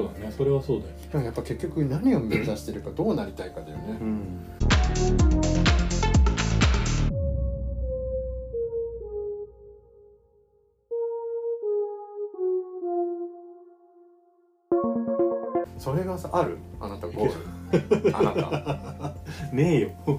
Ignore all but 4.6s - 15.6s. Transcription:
Already playing: G#4
4.72 F#4, kick, snare, clap, closed hi-hat, shaker
4.84 D#1, closed hi-hat
4.95 D#1, open hi-hat, shaker
5.07 D#1, closed hi-hat
5.19 D#4 F4, kick, closed hi-hat, shaker
5.31 F1 F3, closed hi-hat
5.43 F1 F3, snare, open hi-hat, shaker
5.55 F1 F3, snare, closed hi-hat
5.67 F4, kick, snare, clap, closed hi-hat, shaker
5.79 F1 F3, closed hi-hat
5.91 F1 F3, open hi-hat, shaker
6.03 F1 A4, cross-stick, closed hi-hat
6.15 kick, closed hi-hat, shaker
6.26 A1, cross-stick, snare, closed hi-hat
6.38 A1, clap, open hi-hat, shaker
6.50 A1, snare, closed hi-hat
6.62 kick, snare, clap, closed hi-hat, shaker
6.74 D#1, cross-stick, closed hi-hat
6.86 D#1, snare, open hi-hat, shaker
6.98 D#1, snare, closed hi-hat
7.10 C#5, crash, impact
7.81 C5
8.53 A#4
9.00 G#4
10.91 A#4
11.62 G#4
12.34 F#4
12.81 F4
14.72 F4 C#5
14.84 A#3
14.95 A#3
15.07 A#3
15.19 F4
15.31 A#3
15.43 A#3 C5
15.55 F4

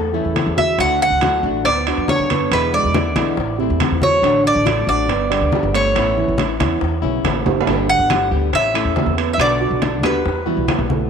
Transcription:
Already playing: E2 A4
0.13 E3 A3 C#4 E4, high conga
0.25 E2
0.35 E3 A3 C#4 E4, high bongo, low bongo, high conga, high timbale
0.46 E2
0.57 F#3 F#4 E5, high bongo, high conga
0.78 D2 D3 A3 D4 F#4 F#5, high bongo, high conga, high timbale
1.01 F#5, high conga
1.10 D2
1.21 D3 F#3 A3 D4 F#4, high bongo, high conga, high timbale
1.43 A1 A3 D4 F#4, high conga
1.65 D2 B3 B4 D5, muted nylon-string guitar stroke, high bongo, high conga, high timbale
1.87 B3 D4 F#4 D5, high conga, high timbale
1.97 F#2
2.08 D3 B3 D4 F#4 C#5, high bongo, low bongo, high conga
2.19 F#2
2.30 B3 B4, high conga, high timbale
2.51 E2 B2 D3 G#3 B3 E4 B4, high bongo, high conga, high timbale
2.73 G#3 G#4 D5, high bongo, high conga
2.84 E2
2.94 D3 G#3 B3 D4 E4 D5, high bongo, high conga, high timbale
3.16 B1 D3 E3 G#3 B3 E4, high conga, high timbale
3.37 A1, muted nylon-string guitar stroke, high bongo, high conga
3.58 C3 C4 E4, high conga
3.63 A3
3.70 E2
3.80 E3 A3 C4 E4, high bongo, low bongo, high conga, high timbale
3.91 E2
4.02 F#3 F#4 C#5, high bongo, high conga
4.22 A1 D3 A3 D4 F#4, high bongo, high conga, high timbale
4.45 D5, high conga
4.55 A1
4.65 D3 F#3 A3 D4 F#4, high bongo, high conga, high timbale
4.87 A1 A3 D4 F#4 D5, high conga
5.08 G1 B3 B4, muted nylon-string guitar stroke, high bongo, high conga, high timbale
5.30 D3 G3 B3 D4 G4 D5, high conga, high timbale
5.41 D2
5.52 D3 G3 B3 G4, high bongo, low bongo, high conga, low timbale
5.63 G1
5.74 A3 A4 C#5, high timbale
5.95 A1 E3 B3 C#4 E4, high bongo, high conga, high timbale
6.17 E3 E4, high bongo, high conga
6.28 A1
6.38 E3 B3 C#4 E4 C#5, high bongo, high conga, high timbale
6.59 E2 E3 B3 C#4 E4, high bongo, high conga, high timbale
6.81 E2, muted nylon-string guitar stroke, high bongo, high conga
7.02 B1 C#3 B3 C#4 E4, high conga
7.24 A1 E3 B3 C#4 E4, high bongo, low bongo, high conga, high timbale, low timbale
7.46 G1 G3 G4, high bongo, high conga, high timbale
7.61 low timbale
7.66 G1 B2 D3 G3 B3 D4 G4, high bongo, high conga, high timbale
7.89 F#5, high conga
7.99 G1
8.10 D3 G3 B3 G4, high bongo, high conga, high timbale, claves
8.31 D2 D3 G3 B3 G4, high conga
8.53 A1 C#4 C#5 E5, muted nylon-string guitar stroke, high bongo, high conga, high timbale
8.74 A3 C#4 E4 E5, high conga, high timbale, claves
8.85 E2
8.96 A3 C#4 E4, high bongo, low bongo, high conga, low timbale
9.06 E2
9.17 B3 B4, high timbale
9.33 E5
9.38 B1 B2 D3 B3 D4 F#4 D5, high bongo, high conga, high timbale, claves
9.60 F#3 F#4, high bongo, high conga
9.71 B1
9.81 D3 B3 D4 F#4 D5, high bongo, high conga, high timbale
10.03 D#2 D3 G3 B3 D4 F#4 G4 B4, high bongo, high conga, high timbale, claves
10.25 E2, muted nylon-string guitar stroke, high bongo, high conga
10.46 E3 G3 B3 E4 F#4, high conga
10.57 B1
10.67 E3 G3 B3 F#4, high bongo, low bongo, high conga, high timbale, low timbale, claves
10.79 B1
10.90 A3 A4, high bongo, high conga

